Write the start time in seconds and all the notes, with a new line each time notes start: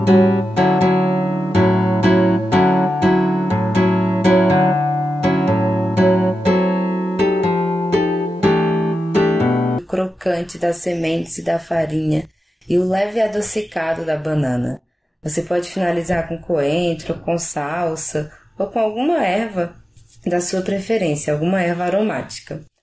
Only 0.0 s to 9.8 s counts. Already playing: A2
0.07 G3 C#4 F#4
0.56 D3 F#3 C#4 E4
0.81 F#3 C#4 E4
1.55 A2 F#3 C#4 E4
2.03 F#3 C#4 E4
2.52 D3 F#3 C#4 E4
3.02 F#3 C#4 E4
3.50 A2
3.75 F#3 C#4 E4
4.24 F#3 C#4 E4
4.50 D3
5.23 F#3 C#4 E4
5.47 A2
5.97 F#3 C#4 E4
6.45 F#3 C4 E4 A4
7.19 D#4 G4 A4
7.43 F3
7.92 D#4 G4 A4
8.43 E3 A3 D4 G4
9.15 A3 D4 G4
9.40 B2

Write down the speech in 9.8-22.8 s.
o crocante das sementes e da farinha e o leve adocicado da banana. Você pode finalizar com coentro, com salsa ou com alguma erva da sua preferência, alguma erva aromática.